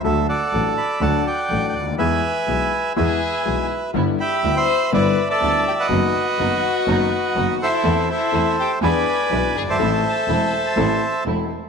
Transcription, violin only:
X:1
M:4/4
L:1/16
Q:1/4=123
K:Am
V:1 name="Violin"
z16 | z8 ^G6 z2 | z2 G3 c3 B3 A3 G ^F- | ^F12- F2 E2- |
E2 E4 G2 B6 ^G A- | A12 z4 |]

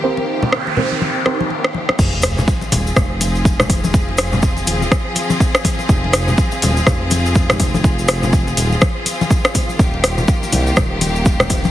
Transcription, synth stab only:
X:1
M:4/4
L:1/8
Q:"Swing 16ths" 1/4=123
K:Fm
V:1 name="Synth stab"
[CEGBc]3 [CEGBc]2 [CEGBc] z2 | z8 | z8 | z8 |
z8 | z8 |]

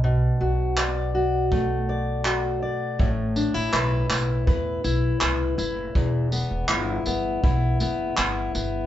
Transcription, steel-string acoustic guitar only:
X:1
M:4/4
L:1/16
Q:1/4=81
K:Ador
V:1 name="Steel-string acoustic guitar"
B,,2 F2 d2 F2 A,2 d2 F2 d2 | A,,2 D E B2 E2 B2 E2 B2 E2 | E,,2 B,2 E2 B,2 E2 B,2 E2 B,2 |]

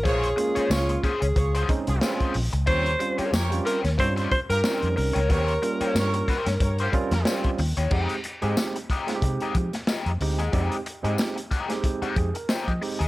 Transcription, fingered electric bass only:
X:1
M:4/4
L:1/16
Q:"Swing 16ths" 1/4=92
K:Fm
V:1 name="Fingered electric bass" clef=bass
B,,,2 z2 D,,2 z D,, D,,2 z C,, z2 B,,, D,, | E,,2 z2 F,,2 z E,, G,,2 z G,, z F,, C,, D,, | E,,2 z2 G,,2 z G,, G,,2 z F,, z2 E,, E,, | F,, z2 A,, z4 C, z F, z2 F,, =D,, E,, |
F,, z2 A,, z6 F,, z2 F, z E,, |]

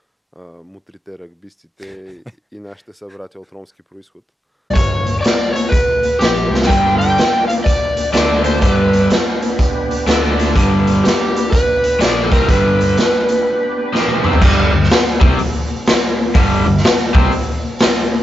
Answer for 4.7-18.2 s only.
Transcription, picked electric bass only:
X:1
M:4/4
L:1/8
Q:"Swing" 1/4=124
K:G
V:1 name="Picked electric bass" clef=bass
G,,,2 z4 _B,,, C,, | G,,,2 z4 D,,2 | G,,,2 z4 D,,2 | G,,,2 z4 _B,,, C,, |
G,,,2 z6 | G,,, G,,, z C,, z4 | G,,, G,,, z C,, z4 |]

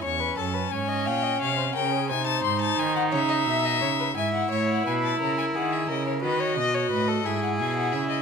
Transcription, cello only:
X:1
M:6/8
L:1/8
Q:3/8=58
K:C#m
V:1 name="Cello" clef=bass
E,, F,, G,, ^A,, ^B,, C, | ^B,, G,, D, C, =B,, C, | [K:E] G,, A,, B,, C, D, C, | D, B,, A,, G,, B,, C, |]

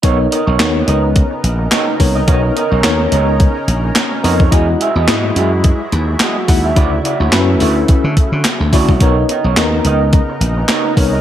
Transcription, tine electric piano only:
X:1
M:4/4
L:1/16
Q:"Swing 16ths" 1/4=107
K:B
V:1 name="Tine electric piano"
[B,DAc]2 z2 [B,DAc]4- [B,DAc] z4 z [B,DAc]2 | [B,DAc]2 z2 [B,DAc]4- [B,DAc] z4 z [B,DAd]2 | [G,EFd]2 z2 [G,EFd]4- [G,EFd] z4 z [G,EFf]2 | [C,EF=d]2 z2 [CEFB]4- [CEFB] z4 z [CEFd]2 |
[B,DAc]2 z2 [B,DAd]4- [B,DAd] z4 z [B,DAc]2 |]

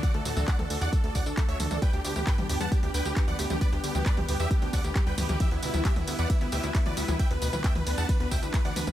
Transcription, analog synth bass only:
X:1
M:4/4
L:1/16
Q:1/4=134
K:Glyd
V:1 name="Analog synth bass" clef=bass
z D,, D,, D,, z D,, D,, E,, z D,, D,, D,, z D,, D,, D,, | z D,, D,, D,, z D,, D,, E,, z D,, D,, D,, z D,, D,, D,, | z D,, D,, D,, z D,, D,, E,, z D,, D,, D,, z D,, D,, D,, | z D,, D,, D,, z D,, D,, E,, z D,, D,, D,, z D,, D,, D,, |
z D,, D,, D,, z D,, D,, E,, z D,, D,, D,, z D,, D,, D,, |]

